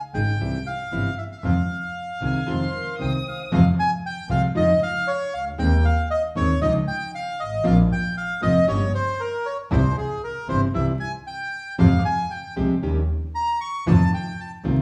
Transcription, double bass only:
0.14 G#1
0.40 C2
0.92 G1
1.43 F2
2.21 C2
2.48 F2
3.00 C2
3.52 F2
4.29 C2
4.55 F2
5.33 C#2
5.58 D#2
6.36 D#2
6.61 C#2
7.38 G#1
7.65 A#1
8.42 F1
8.68 G1
9.71 C2
10.48 G1
10.74 C2
11.79 F2
12.57 C2
12.82 D#2
13.87 F2
14.64 C2

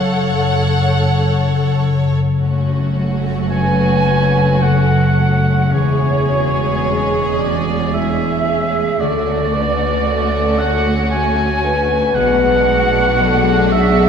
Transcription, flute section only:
3.51 G#5
4.61 F#5
5.72 C#5
7.39 D5
7.92 E5
9.00 D5
10.60 F#5
11.12 G#5
12.17 F#5
13.71 E5

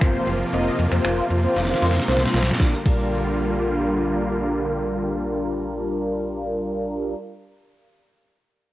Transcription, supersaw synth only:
Already playing: C3 F3 A#3 F4
2.60 D3 G3 A#3 F4

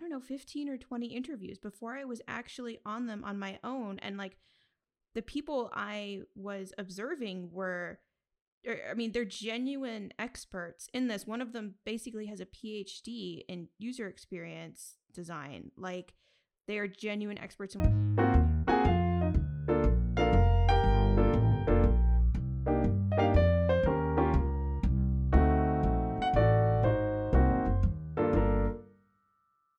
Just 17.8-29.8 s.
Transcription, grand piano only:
18.18 A#3 C4 F4 F#4
18.67 A#3 C4 F4 F#4 G#5
18.72 G#4
18.85 F4 F5
19.21 D#4 D#5
19.68 A#3 D4 F4 A4
20.17 A#3 D4 F4 A4 A#4 F5
20.69 G4 A#4 G5
21.17 A#3 D4 F4 A4
21.67 A#3 D4 F4 A4
22.66 A#3 D4 D#4 G4
23.12 D#5
23.17 A#3 D4 D#4 G4 F5
23.36 D5
23.69 C5
23.86 C#4 G4 A#4
24.17 A#3 C#4 F4 G4
25.32 A3 C4 D#4 F#4
26.22 F#5
26.36 F#4 A4 D5
26.84 D#4 F#4 C5
27.33 A#3 C4 D#4 F#4
28.17 G2 A#3 D4 F4 A4
28.34 A#3 D4 F4 A4 A#4

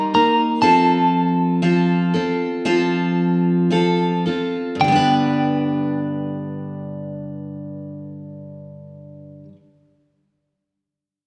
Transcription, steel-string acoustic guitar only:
Already playing: G3 A#3 D#4 A#4
0.14 A#3 D#4 A#4
0.62 F3 C4 F4 A4
1.62 F3 C4 F4 A4
2.14 C4 F4 A4
2.65 F3 C4 F4 A4
3.70 F3 C4 F4 A4
4.26 C4 F4 A4
4.75 G2
4.80 D3 G3
4.88 B3
4.92 D4 B4

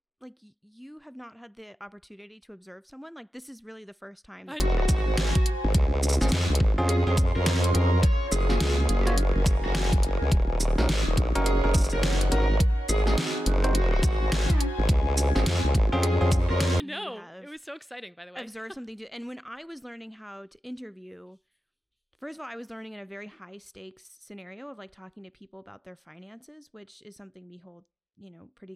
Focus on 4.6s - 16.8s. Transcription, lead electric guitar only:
4.60 F#4
4.78 F#4
4.89 F#4
6.89 G#4
7.36 A#4
7.74 A#4
8.03 C#5
8.32 G#4
9.64 F#4
9.75 F#4
11.46 G#4
11.93 A#4
12.32 A#4
12.89 G#4
13.07 G#4
13.75 F#4
13.93 F#4
14.04 F#4
16.03 G#4
16.50 A#4

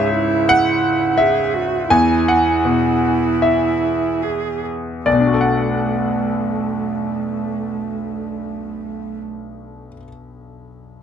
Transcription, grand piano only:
Already playing: C#2 G#2 C#5 E5
0.49 F#5
1.18 E5
1.90 E2 G#5
2.28 F#5
2.65 B2
3.42 E5
5.06 B1 D5
5.13 B2
5.20 D4
5.27 F#4
5.34 A4
5.41 F#5

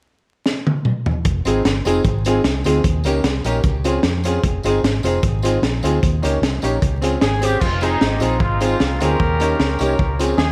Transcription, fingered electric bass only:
1.25 F1
1.46 G#1
1.65 G1
1.86 F1
2.04 G#1
2.44 C2
2.65 D2
2.84 D#2
3.05 C#2
3.24 C2
3.45 A#1
3.64 C#2
4.04 F2
4.43 F1
4.64 G1
4.83 G#1
5.04 F1
5.23 G#1
5.62 A#1
5.83 D2
6.03 D#2
6.23 C#2
6.42 C2
6.63 A#1
6.82 C#2
7.22 G#1
7.62 F1
8.01 G#1
8.22 A#1
8.40 G#1
8.81 C2
9.02 D2
9.20 D#2
9.59 C#2
9.80 C2
9.99 C#2
10.38 D#2

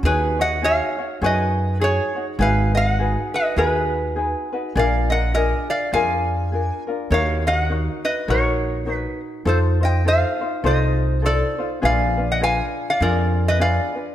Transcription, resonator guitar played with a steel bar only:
0.05 G#4 B4
0.41 D#5 F#5
0.64 C#5 F5
1.24 B4 D#5
1.81 G#4 C#5
2.41 B4 F5
2.75 D#5 F5
2.88 F#5
3.34 B4 D#5
3.58 G#4 B4
4.77 D5 F5
5.10 D#5 F#5
5.34 A#4 D#5
5.70 D5 F5
5.93 F5 G#5
7.12 C#5 F5
7.47 D#5 F5
7.59 F#5
8.05 B4 D#5
8.30 A#4 C#5
8.94 B4
9.47 A4 C5
9.83 D#5 G5
10.08 C5 F5
10.66 C5 D#5
11.26 A4 D5
11.85 D5 F5
12.32 D#5 F#5
12.43 F5 G#5
12.90 D5 F5
13.02 A#4 D5
13.48 B4 D#5
13.61 D5 F5

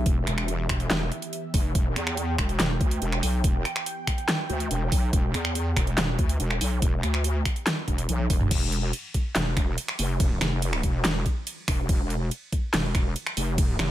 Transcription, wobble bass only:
0.06 E1
0.27 E1
0.69 E1
0.90 E1
1.54 F1
1.75 E1
1.96 E2
2.38 E1
2.59 E1
2.81 D2
3.02 E1
3.23 B1
3.44 E1
4.50 D2
4.71 E1
4.92 B1
5.13 E1
5.34 E2
5.76 E1
5.98 E1
6.19 D2
6.40 E1
6.61 B1
6.82 E1
7.03 D2
7.88 E1
8.09 B1
8.30 E1
8.51 E1
9.35 E1
9.57 E1
9.99 F1
10.41 F1
10.83 E1
11.05 E1
11.68 E1
11.89 E1
12.73 E1
12.95 E1
13.37 F1
13.79 F1

